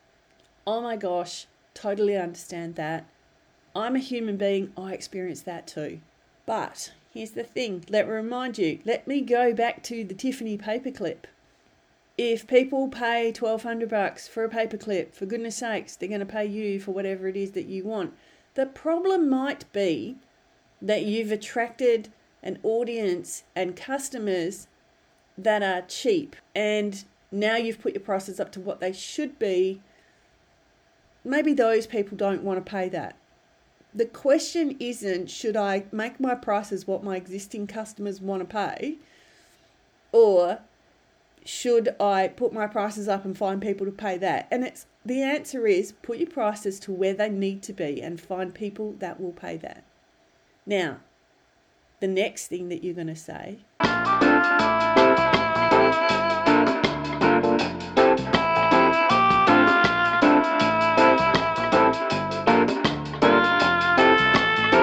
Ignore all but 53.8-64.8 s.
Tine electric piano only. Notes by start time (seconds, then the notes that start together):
54.21 C4 D4 F4 A4
54.96 C4 E4 G4 A4
55.71 C4 E4 G4 A4
56.30 F4 A4
56.46 A#3 D4 F4 A4
57.22 A#3 D4 F4 A4
57.43 A#3 D4 F4 A4
57.97 C4 E4 G4 A4
58.72 C4 E4 G4 A4
59.31 F4 A4
59.47 C4 D4 F4 A4
60.22 C4 D4 F4 A4
60.97 C4 E4 G4 A4
61.73 C4 E4 G4 A4
62.31 F4 A4
62.47 A#3 D4 F4 A4
63.22 A#3 D4 F4 A4
63.97 C4 E4 G4 A4
64.72 C4 E4 G4 A4